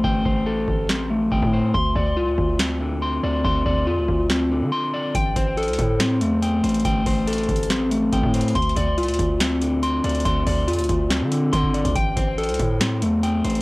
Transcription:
Already playing: clean electric guitar A3 C4 C5
0.04 808-style bass A1, clean electric guitar G5, kick
0.25 808-style bass A1, clean electric guitar C5, kick
0.46 clean electric guitar A4
0.68 808-style bass A1, kick
0.89 clean electric guitar C4, snare
1.10 clean electric guitar A3
1.32 808-style bass A1, clean electric guitar G5, kick
1.42 808-style bass A2, kick
1.53 clean electric guitar C5
1.74 808-style bass D2, clean electric guitar C6, kick
1.96 808-style bass D2, clean electric guitar D5, kick
2.17 808-style bass C2, clean electric guitar F4
2.27 808-style bass D2
2.38 808-style bass D2, kick
2.59 clean electric guitar C4, snare
2.81 clean electric guitar D3
3.02 clean electric guitar C6
3.23 808-style bass D2, clean electric guitar D5
3.44 808-style bass D2, clean electric guitar C6, kick
3.66 808-style bass D2, clean electric guitar D5, kick
3.87 808-style bass F2, clean electric guitar F4
3.98 808-style bass D2
4.08 808-style bass D2, kick
4.29 clean electric guitar C4, snare
4.51 clean electric guitar D3
4.61 808-style bass D3
4.72 clean electric guitar C6
4.94 clean electric guitar D5
5.15 808-style bass A1, clean electric guitar G5, kick, closed hi-hat
5.36 808-style bass A1, clean electric guitar C5, kick, closed hi-hat
5.57 clean electric guitar A4, closed hi-hat
5.63 closed hi-hat
5.68 808-style bass C2, closed hi-hat
5.73 closed hi-hat
5.79 808-style bass A2, kick, closed hi-hat
6.00 clean electric guitar C4, snare, closed hi-hat
6.21 808-style bass E2, clean electric guitar A3, closed hi-hat
6.42 clean electric guitar G5, closed hi-hat
6.64 808-style bass A1, clean electric guitar C5, closed hi-hat
6.69 closed hi-hat
6.74 closed hi-hat
6.80 closed hi-hat
6.85 808-style bass A1, clean electric guitar G5, kick, closed hi-hat
7.06 808-style bass A1, clean electric guitar C5, kick, open hi-hat
7.27 clean electric guitar A4, closed hi-hat
7.33 closed hi-hat
7.38 closed hi-hat
7.43 closed hi-hat
7.49 808-style bass A1, kick, closed hi-hat
7.56 closed hi-hat
7.63 closed hi-hat
7.70 clean electric guitar C4, snare, closed hi-hat
7.91 clean electric guitar A3, closed hi-hat
8.13 808-style bass A1, clean electric guitar G5, kick, closed hi-hat
8.23 808-style bass A2, kick
8.34 clean electric guitar C5, closed hi-hat
8.41 closed hi-hat
8.48 closed hi-hat
8.55 808-style bass D2, clean electric guitar C6, kick, closed hi-hat
8.62 closed hi-hat
8.69 closed hi-hat
8.76 808-style bass D2, clean electric guitar D5, kick, closed hi-hat
8.98 808-style bass C2, clean electric guitar F4, closed hi-hat
9.03 closed hi-hat
9.08 808-style bass D2, closed hi-hat
9.14 closed hi-hat
9.19 808-style bass D2, kick, closed hi-hat
9.40 clean electric guitar C4, snare, closed hi-hat
9.61 clean electric guitar D3, closed hi-hat
9.83 clean electric guitar C6, closed hi-hat
10.04 808-style bass D2, clean electric guitar D5, closed hi-hat
10.09 closed hi-hat
10.15 closed hi-hat
10.20 closed hi-hat
10.25 808-style bass D2, clean electric guitar C6, kick, closed hi-hat
10.47 808-style bass D2, clean electric guitar D5, kick, open hi-hat
10.68 808-style bass F2, clean electric guitar F4, closed hi-hat
10.73 closed hi-hat
10.79 808-style bass D2, closed hi-hat
10.84 closed hi-hat
10.89 808-style bass D2, kick, closed hi-hat
11.10 clean electric guitar C4, snare, closed hi-hat
11.21 808-style bass D3
11.32 clean electric guitar D3, closed hi-hat
11.53 808-style bass D3, clean electric guitar C6, kick, closed hi-hat
11.64 kick
11.74 clean electric guitar D5, closed hi-hat
11.85 808-style bass D2, kick, closed hi-hat
11.96 808-style bass A1, clean electric guitar G5, kick, closed hi-hat
12.17 808-style bass A1, clean electric guitar C5, kick, closed hi-hat
12.38 clean electric guitar A4, closed hi-hat
12.44 closed hi-hat
12.49 808-style bass C2, closed hi-hat
12.54 closed hi-hat
12.59 808-style bass A2, kick, closed hi-hat
12.81 clean electric guitar C4, snare, closed hi-hat
13.02 808-style bass E2, clean electric guitar A3, closed hi-hat
13.23 clean electric guitar G5, closed hi-hat
13.44 808-style bass A1, clean electric guitar C5, closed hi-hat
13.50 closed hi-hat
13.55 closed hi-hat

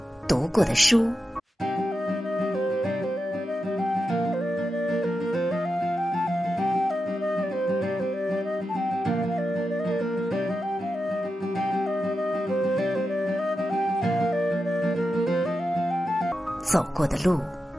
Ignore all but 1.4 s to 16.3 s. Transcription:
1.60 steel-string acoustic guitar C3 G3 C4 D#4 G4, flute G5
1.76 steel-string acoustic guitar G3 C4 D#4 G4
1.92 flute D#5
2.07 steel-string acoustic guitar G3 C4 D#4 G4
2.23 flute D#5
2.39 steel-string acoustic guitar G3 C4 D#4 G4
2.52 steel-string acoustic guitar G3 C4 D#4 G4, flute C5
2.70 steel-string acoustic guitar G3 C4 D#4 G4
2.83 steel-string acoustic guitar C3 G3 C4 D#4 G4, flute D5
3.01 steel-string acoustic guitar G3 C4 D#4 G4, flute C5
3.17 flute D5
3.32 steel-string acoustic guitar G3 C4 D#4 G4
3.47 flute D#5
3.63 steel-string acoustic guitar G3 C4 D#4 G4, flute D#5
3.77 steel-string acoustic guitar G3 C4 D#4 G4, flute G5
3.95 steel-string acoustic guitar G3 C4 D#4 G4
4.03 flute G5
4.08 steel-string acoustic guitar A#2 D3 F3 A#3 D4 A#4, flute F5
4.25 steel-string acoustic guitar F3 A#3 D4 A#4
4.33 flute C5
4.41 flute D5
4.56 steel-string acoustic guitar F3 A#3 D4 A#4
4.72 flute D5
4.88 steel-string acoustic guitar F3 A#3 D4 A#4
5.01 steel-string acoustic guitar F3 A#3 D4 A#4, flute A#4
5.19 steel-string acoustic guitar F3 A#3 D4 A#4
5.33 steel-string acoustic guitar F3 C4 F4 A4, flute C5
5.50 steel-string acoustic guitar F3 C4 F4 A4, flute D#5
5.65 flute F5
5.80 steel-string acoustic guitar F3 C4 F4 A4
5.98 flute G5
6.11 steel-string acoustic guitar F3 C4 F4 A4, flute A5
6.26 steel-string acoustic guitar F3 C4 F4 A4, flute F5
6.43 steel-string acoustic guitar F3 C4 F4 A4
6.56 steel-string acoustic guitar C3 G3 C4 D#4 G4, flute G5
6.74 steel-string acoustic guitar G3 C4 D#4 G4
6.90 flute D#5
7.06 steel-string acoustic guitar G3 C4 D#4 G4
7.20 flute D#5
7.37 steel-string acoustic guitar G3 C4 D#4 G4
7.43 flute D5
7.50 steel-string acoustic guitar G3 C4 D#4 G4, flute C5
7.67 steel-string acoustic guitar G3 C4 D#4 G4
7.81 steel-string acoustic guitar C3 G3 C4 D#4 G4, flute D5
7.98 steel-string acoustic guitar G3 C4 D#4 G4, flute C5
8.14 flute D5
8.29 steel-string acoustic guitar G3 C4 D#4 G4
8.44 flute D#5
8.60 steel-string acoustic guitar G3 C4 D#4 G4
8.69 flute A5
8.74 steel-string acoustic guitar G3 C4 D#4 G4, flute G5
8.90 steel-string acoustic guitar G3 C4 D#4 G4
9.04 steel-string acoustic guitar A#2 D3 F3 A#3 D4 A#4
9.08 flute F5
9.17 flute F5
9.23 steel-string acoustic guitar F3 A#3 D4 A#4
9.27 flute F5
9.38 flute D5
9.54 steel-string acoustic guitar F3 A#3 D4 A#4
9.70 flute D5
9.80 flute D#5
9.84 steel-string acoustic guitar F3 A#3 D4 A#4
9.92 flute D5
9.98 steel-string acoustic guitar F3 A#3 D4 A#4, flute A#4
10.17 steel-string acoustic guitar F3 A#3 D4 A#4
10.31 steel-string acoustic guitar C3 G3 C4 D#4 G4, flute D5
10.48 steel-string acoustic guitar G3 C4 D#4 G4, flute D#5
10.63 flute G5
10.79 steel-string acoustic guitar G3 C4 D#4 G4, flute F5
10.95 flute D#5
11.09 steel-string acoustic guitar G3 C4 D#4 G4
11.23 steel-string acoustic guitar G3 C4 D#4 G4
11.40 steel-string acoustic guitar G3 C4 D#4 G4
11.54 steel-string acoustic guitar C3 G3 C4 D#4 G4, flute G5
11.72 steel-string acoustic guitar G3 C4 D#4 G4
11.87 flute D#5
12.02 steel-string acoustic guitar G3 C4 D#4 G4
12.16 flute D#5
12.33 steel-string acoustic guitar G3 C4 D#4 G4
12.47 steel-string acoustic guitar G3 C4 D#4 G4, flute C5
12.63 steel-string acoustic guitar G3 C4 D#4 G4
12.76 steel-string acoustic guitar C3 G3 C4 D#4 G4, flute D5
12.95 steel-string acoustic guitar G3 C4 D#4 G4, flute C5
13.09 flute D5
13.26 steel-string acoustic guitar G3 C4 D#4 G4
13.39 flute D#5
13.57 steel-string acoustic guitar G3 C4 D#4 G4, flute D#5
13.70 steel-string acoustic guitar G3 C4 D#4 G4, flute G5
13.87 steel-string acoustic guitar G3 C4 D#4 G4
14.01 steel-string acoustic guitar A#2 D3 F3 A#3 D4 A#4, flute F5
14.18 steel-string acoustic guitar F3 A#3 D4 A#4
14.33 flute D5
14.50 steel-string acoustic guitar F3 A#3 D4 A#4
14.65 flute D5
14.82 steel-string acoustic guitar F3 A#3 D4 A#4
14.94 steel-string acoustic guitar F3 A#3 D4 A#4, flute A#4
15.13 steel-string acoustic guitar F3 A#3 D4 A#4
15.26 steel-string acoustic guitar F3 C4 F4 A4, flute C5
15.44 steel-string acoustic guitar F3 C4 F4 A4, flute D#5
15.60 flute F5
15.75 steel-string acoustic guitar F3 C4 F4 A4
15.91 flute G5
16.05 steel-string acoustic guitar F3 C4 F4 A4, flute A5
16.19 steel-string acoustic guitar F3 C4 F4 A4, flute F5

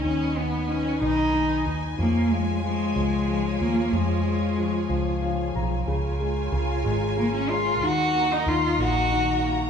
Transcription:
Already playing: string section F#3 D#5
0.04 fingered electric bass D#2, grand piano D#3, cello C#4, string section B4 G#5
0.36 grand piano D#3, cello B3
0.69 grand piano D#3, cello C#4
1.01 fingered electric bass B1, grand piano D#3, cello D#4
1.33 grand piano D#3
1.66 fingered electric bass D#2, grand piano D#3
1.98 fingered electric bass F2, grand piano F3, cello A#3, string section F4 G#4 C#5
2.31 grand piano F3, cello G#3
2.63 grand piano F3, cello G#3
2.95 fingered electric bass C#2, grand piano F3
3.28 grand piano F3
3.60 fingered electric bass D#2, grand piano F3, cello A#3
3.92 fingered electric bass F2, grand piano F3, cello G#3
4.25 grand piano F3
4.58 grand piano F3
4.89 fingered electric bass C#2, grand piano F3
5.22 grand piano F3 F5
5.55 fingered electric bass B1, grand piano F3 A#5
5.87 fingered electric bass C#2, grand piano C#3, string section F4 A#4 C#5 G#5
6.20 grand piano G#3
6.52 fingered electric bass C#2, grand piano C#3
6.84 fingered electric bass G#1, grand piano G#3
7.17 grand piano C#3, cello A#3
7.33 cello C#4
7.49 grand piano G#3, cello F4
7.81 fingered electric bass D#2, grand piano D#3, string section F#3 D#5 A#5, cello F#4
8.15 grand piano A#3
8.32 cello D#4
8.46 fingered electric bass D#2, grand piano D#3, cello F4
8.79 fingered electric bass A#1, grand piano A#3, cello F#4
9.12 grand piano D#3
9.45 grand piano A#3

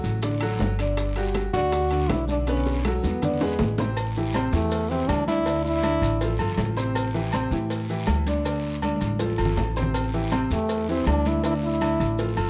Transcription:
Already playing: grand piano F#3 F#4 A4
0.04 upright bass A1, high bongo, short guiro, maracas
0.22 grand piano D3 D4 D5, high bongo, high conga, high timbale, long guiro, maracas
0.41 grand piano F#3 F#4 A4, high conga, high timbale, maracas
0.60 upright bass G1, high bongo, low bongo, high conga, low timbale, short guiro, maracas
0.79 grand piano D3 D4 D5, high bongo, high conga, high timbale, short guiro, maracas
0.97 high bongo, high conga, high timbale, long guiro, maracas
1.16 grand piano G3 F#4 G4, high bongo, high conga, high timbale, maracas
1.34 high bongo, high conga, high timbale, low timbale, short guiro, maracas
1.53 upright bass D2, grand piano D3 D4 D5, french horn F#4, high bongo, high conga, short guiro, maracas
1.72 high bongo, high conga, high timbale, long guiro, maracas
1.91 grand piano D3 D4 D5, high conga, high timbale, maracas
2.09 upright bass B1, french horn E4, high bongo, low bongo, high conga, high timbale, low timbale, short guiro, maracas
2.28 grand piano D3 D4 D5, french horn D4, high bongo, high conga, short guiro, maracas
2.47 grand piano D3 B3 B4, french horn C#4, high bongo, high conga, high timbale, long guiro, maracas
2.66 high bongo, high conga, maracas
2.85 grand piano F#3 F#4 A4, high bongo, high conga, high timbale, low timbale, short guiro, maracas
3.03 upright bass E2, french horn B3, low bongo, high conga, short guiro, maracas
3.22 grand piano D3 D4 D5, low bongo, low conga, high timbale, long guiro, maracas
3.41 grand piano G#3 G#4 B4, low bongo, low conga, high timbale, maracas
3.59 upright bass A1, low conga, low timbale, short guiro, maracas
3.78 grand piano C3 C4 C5, low bongo, low conga, low timbale, short guiro, maracas
3.97 cowbell, high conga, low agogo, long guiro, maracas
4.16 grand piano E3 E4 G4, high conga, maracas
4.34 grand piano C3 C4 C5, cowbell, high conga, low timbale, low agogo, short guiro, maracas
4.53 upright bass E2, grand piano E3 E4 G4, french horn A3, high conga, short guiro, maracas
4.71 cowbell, high conga, low agogo, long guiro, maracas
4.90 grand piano E3 E4 G4, french horn C4, high conga, maracas
5.08 upright bass D2, french horn D4, cowbell, high conga, low timbale, low agogo, short guiro, maracas
5.28 grand piano D3 D4 D5, french horn E4, cowbell, high conga, short guiro, maracas
5.46 grand piano D3 D4 D5, cowbell, high conga, low agogo, long guiro, maracas
5.65 french horn E4, high conga, maracas
5.83 grand piano D3 D4 D5, cowbell, high conga, low timbale, low agogo, short guiro, maracas
6.02 upright bass A1, low agogo, short guiro, maracas
6.21 grand piano F3 F4 A4, cowbell, high conga, long guiro, maracas
6.39 upright bass G1, grand piano F3 F4 A4, high conga, low agogo, maracas
6.58 upright bass A1, cowbell, high conga, low timbale, low agogo, short guiro, maracas
6.76 grand piano C3 C4 C5, high conga, short guiro, maracas
6.95 cowbell, high conga, low agogo, long guiro, maracas
7.14 grand piano E3 E4 G4, high conga, maracas
7.33 grand piano C3 C4 C5, cowbell, high conga, low timbale, low agogo, short guiro, maracas
7.51 upright bass A2, grand piano E3 E4 G4, high conga, short guiro, maracas
7.70 cowbell, high conga, low agogo, long guiro, maracas
7.89 grand piano E3 E4 G4, high conga, maracas
8.07 upright bass D2, cowbell, high conga, low timbale, low agogo, short guiro, maracas
8.27 grand piano D3 D4 D5, cowbell, high conga, short guiro, maracas
8.45 grand piano D3 D4 D5, cowbell, low agogo, long guiro, maracas
8.64 high conga, maracas
8.82 grand piano D3 D4 D5, cowbell, high conga, low timbale, low agogo, short guiro, maracas
8.96 high conga
9.01 upright bass A1, low agogo, short guiro, maracas
9.08 high conga
9.19 grand piano F3 F4 A4, cowbell, high conga, long guiro, maracas
9.38 upright bass G1, grand piano F3 F4 A4, low agogo, maracas
9.45 low conga
9.57 upright bass A1, cowbell, low conga, low timbale, low agogo, short guiro, maracas
9.76 grand piano C3 C4 C5, short guiro, maracas
9.82 low conga
9.94 cowbell, low agogo, long guiro, maracas
10.14 grand piano E3 E4 G4, high conga, maracas
10.32 grand piano C3 C4 C5, cowbell, high conga, low timbale, low agogo, short guiro, maracas
10.50 upright bass E2, grand piano E3 E4 G4, french horn A3, high conga, short guiro, maracas
10.69 cowbell, high conga, low agogo, long guiro, maracas
10.88 grand piano E3 E4 G4, french horn C4, high conga, maracas
11.06 upright bass D2, french horn D4, cowbell, high conga, low timbale, low agogo, short guiro, maracas
11.25 grand piano D3 D4 D5, french horn E4, cowbell, high conga, short guiro, maracas
11.44 grand piano D3 D4 D5, french horn E4, cowbell, high conga, low agogo, long guiro, maracas
11.63 french horn E4, high conga, maracas
11.81 grand piano D3 D4 D5, cowbell, high conga, low timbale, low agogo, short guiro, maracas
12.00 upright bass A1, low agogo, short guiro, maracas
12.19 grand piano F3 F4 A4, cowbell, high conga, long guiro, maracas
12.36 upright bass G1, grand piano F3 F4 A4, high conga, low agogo, maracas

